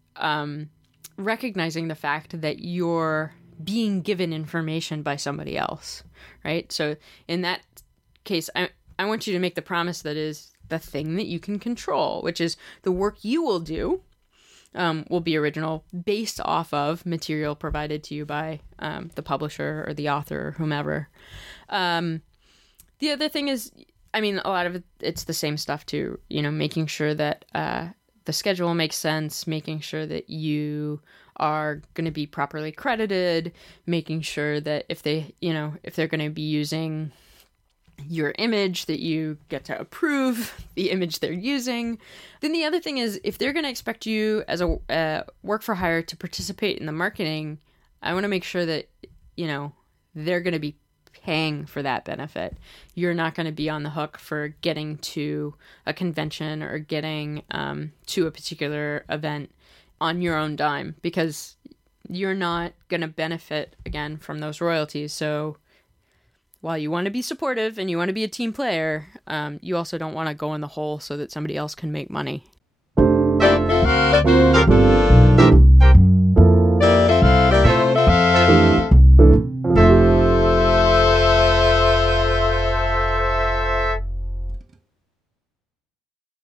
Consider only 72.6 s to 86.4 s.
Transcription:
72.97 upright bass F1, grand piano A3 D4 G4 C5
73.40 saxophone section A#3 E4 G4 D5, trumpet section F4 A4 C5 E5
73.69 saxophone section C4 F4 A4 E5
73.82 upright bass D2, saxophone section C4 F#4 A#4 F5
74.13 saxophone section C4 F#4 A#4 D5
74.24 saxophone section A#3 F4 F#4 C5, grand piano C4 F4 A#4 F5
74.54 saxophone section F#3 C4 F4 A#4, trumpet section G4 A4 A#4 F5
74.67 upright bass G1, saxophone section F3 A#3 D4 A4, grand piano G3 C4 F4 A4
75.10 upright bass B1
75.38 grand piano E3 A3 D4 G4, trumpet section G4 A#4 C5 E5
75.52 upright bass C2
75.81 trumpet section G4 A#4 C5 G5
75.94 upright bass F#2
76.36 upright bass F2, grand piano F3 A#3 E4 A4
76.80 saxophone section A#3 E4 G4 D5
77.08 saxophone section C4 F4 A4 E5
77.22 upright bass C2, saxophone section C4 E4 A4 F5
77.51 saxophone section A#3 E4 G4 D5
77.64 upright bass C3, saxophone section A3 F4 C5, trumpet section F4 A4 C5 E5
77.68 saxophone section E4
77.95 saxophone section C4 F4 A4 E5
78.07 upright bass F2, saxophone section C4 A4 E5 F5
78.34 trumpet section F4 A4 C5 E5
78.48 grand piano E3 A3 D4 G4
78.77 muted upright bass stroke
78.91 upright bass C2
79.19 grand piano E3 A3 D4 A4
79.33 upright bass C3
79.64 grand piano F2
79.70 grand piano F3
79.75 upright bass F1, grand piano A3, saxophone section F4 A4 C5 E5, trumpet section A4 C5 E5
79.83 grand piano E5
79.89 grand piano G4

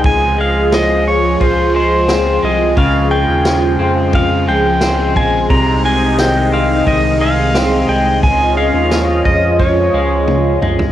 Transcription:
Already playing: clean electric guitar D#3 G#3 C4, analog synth pad G#4
0.04 analog synth bass C#2, analog synth pad F3 G#3 F4, pedal steel guitar G#5, kick, ride
0.38 clean electric guitar G#3, pedal steel guitar F5
0.72 clean electric guitar F3, pedal steel guitar D#5, snare, ride, tambourine
1.08 pedal steel guitar C#5
1.40 analog synth bass C#2, clean electric guitar F3, pedal steel guitar C5, kick, ride
1.74 clean electric guitar G#3, pedal steel guitar C5
2.09 clean electric guitar C4, snare, ride, tambourine
2.43 analog synth bass C2, clean electric guitar G#3, pedal steel guitar D#5
2.77 analog synth bass C#2, clean electric guitar C#3, pedal steel guitar F5, kick, ride
3.11 clean electric guitar G#3, pedal steel guitar G5
3.28 analog synth bass D#2
3.45 clean electric guitar F3, snare, ride, tambourine
3.79 analog synth bass F2, clean electric guitar C4
4.13 clean electric guitar F3, pedal steel guitar F5, kick, ride
4.47 analog synth bass C#2, clean electric guitar G#3, pedal steel guitar G5
4.81 clean electric guitar C4, snare, ride, tambourine
5.16 analog synth bass A#1, clean electric guitar G#3, pedal steel guitar G#5, kick
5.50 analog synth bass C2, clean electric guitar C3, analog synth pad C3 D#4 D#5, pedal steel guitar A#5, kick, ride
5.84 clean electric guitar G#3, pedal steel guitar G#5
6.18 clean electric guitar D#3, pedal steel guitar G5, snare, ride, tambourine
6.52 clean electric guitar C4, pedal steel guitar F5
6.86 analog synth bass C2, clean electric guitar D#3, pedal steel guitar D#5, kick, ride
7.20 clean electric guitar G#3, pedal steel guitar F5
7.54 clean electric guitar C4, snare, ride, tambourine
7.88 analog synth bass C2, clean electric guitar G#3, pedal steel guitar G5
8.23 analog synth bass C#2, analog synth pad C#4 F4, pedal steel guitar G#5, kick, ride
8.57 clean electric guitar G#3, pedal steel guitar F5
8.74 analog synth bass D#2
8.91 clean electric guitar F3, snare, ride, tambourine
9.25 analog synth bass F2, pedal steel guitar D#5, kick
9.59 clean electric guitar F3, pedal steel guitar C#5, kick, ride
9.94 analog synth bass C#2, clean electric guitar G#3
10.28 high tom
10.61 analog synth bass C2, clean electric guitar G#3, mid tom
10.79 floor tom

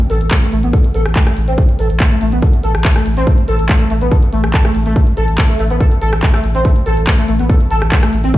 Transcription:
0.10 sub bass A1, analog synth lead A4, open hi-hat
0.21 sub bass A1, closed hi-hat
0.31 analog synth lead A3, kick, clap, closed hi-hat
0.42 analog synth lead A3, closed hi-hat
0.52 sub bass A1, analog synth lead A3, open hi-hat
0.63 sub bass A1, analog synth lead B3, closed hi-hat
0.73 analog synth lead A4, kick, closed hi-hat
0.84 closed hi-hat
0.94 sub bass A1, analog synth lead A4, open hi-hat
1.06 sub bass A1, cross-stick, closed hi-hat
1.16 analog synth lead A3, kick, clap, closed hi-hat
1.27 analog synth lead A3, cross-stick, closed hi-hat
1.37 sub bass A1, open hi-hat
1.48 sub bass A1, analog synth lead C4, closed hi-hat
1.58 analog synth lead A3, kick, closed hi-hat
1.69 closed hi-hat
1.79 sub bass A1, analog synth lead A4, open hi-hat
1.90 sub bass A1, closed hi-hat
2.00 analog synth lead A3, kick, clap, closed hi-hat
2.11 analog synth lead A3, closed hi-hat
2.21 sub bass A1, analog synth lead A3, open hi-hat
2.32 sub bass A1, analog synth lead B3, closed hi-hat
2.42 analog synth lead A4, kick, closed hi-hat
2.53 closed hi-hat
2.63 sub bass A1, analog synth lead A4, open hi-hat
2.75 sub bass A1, cross-stick, closed hi-hat
2.85 analog synth lead A3, kick, clap, closed hi-hat
2.96 analog synth lead A3, cross-stick, closed hi-hat
3.06 sub bass A1, open hi-hat
3.17 sub bass A1, analog synth lead C4, closed hi-hat
3.27 analog synth lead A3, kick, closed hi-hat
3.38 closed hi-hat
3.48 sub bass A1, analog synth lead A4, open hi-hat
3.59 sub bass A1, closed hi-hat
3.69 analog synth lead A3, kick, clap, closed hi-hat
3.80 analog synth lead A3, closed hi-hat
3.90 sub bass A1, analog synth lead A3, open hi-hat
4.01 sub bass A1, analog synth lead B3, closed hi-hat
4.11 analog synth lead A4, kick, closed hi-hat
4.23 closed hi-hat
4.33 sub bass A1, analog synth lead A3, open hi-hat
4.44 sub bass A1, cross-stick, closed hi-hat
4.54 analog synth lead A4, kick, clap, closed hi-hat
4.65 analog synth lead A3, cross-stick, closed hi-hat
4.75 sub bass A1, open hi-hat
4.86 sub bass A1, analog synth lead A3, closed hi-hat
4.96 analog synth lead A3, kick, closed hi-hat
5.07 closed hi-hat
5.17 sub bass A1, analog synth lead A4, open hi-hat
5.28 sub bass A1, closed hi-hat
5.38 analog synth lead A3, kick, clap, closed hi-hat
5.49 analog synth lead A3, closed hi-hat
5.59 sub bass A1, analog synth lead A3, open hi-hat
5.70 sub bass A1, analog synth lead B3, closed hi-hat
5.80 analog synth lead A4, kick, closed hi-hat
5.92 closed hi-hat
6.02 sub bass A1, analog synth lead A4, open hi-hat
6.13 sub bass A1, cross-stick, closed hi-hat
6.23 analog synth lead A3, kick, clap, closed hi-hat
6.34 analog synth lead A3, cross-stick, closed hi-hat
6.44 sub bass A1, open hi-hat
6.55 sub bass A1, analog synth lead C4, closed hi-hat
6.65 analog synth lead A3, kick, closed hi-hat
6.76 closed hi-hat
6.86 sub bass A1, analog synth lead A4, open hi-hat
6.97 sub bass A1, closed hi-hat
7.07 analog synth lead A3, kick, clap, closed hi-hat
7.18 analog synth lead A3, closed hi-hat
7.28 sub bass A1, analog synth lead A3, open hi-hat
7.39 sub bass A1, analog synth lead B3, closed hi-hat
7.49 analog synth lead A4, kick, closed hi-hat
7.61 closed hi-hat
7.71 sub bass A1, analog synth lead A4, open hi-hat
7.82 sub bass A1, cross-stick, closed hi-hat
7.92 analog synth lead A3, kick, clap, closed hi-hat
8.03 analog synth lead A3, cross-stick, closed hi-hat
8.13 sub bass A1, open hi-hat
8.24 sub bass A1, analog synth lead C4, closed hi-hat
8.34 analog synth lead A3, kick, closed hi-hat

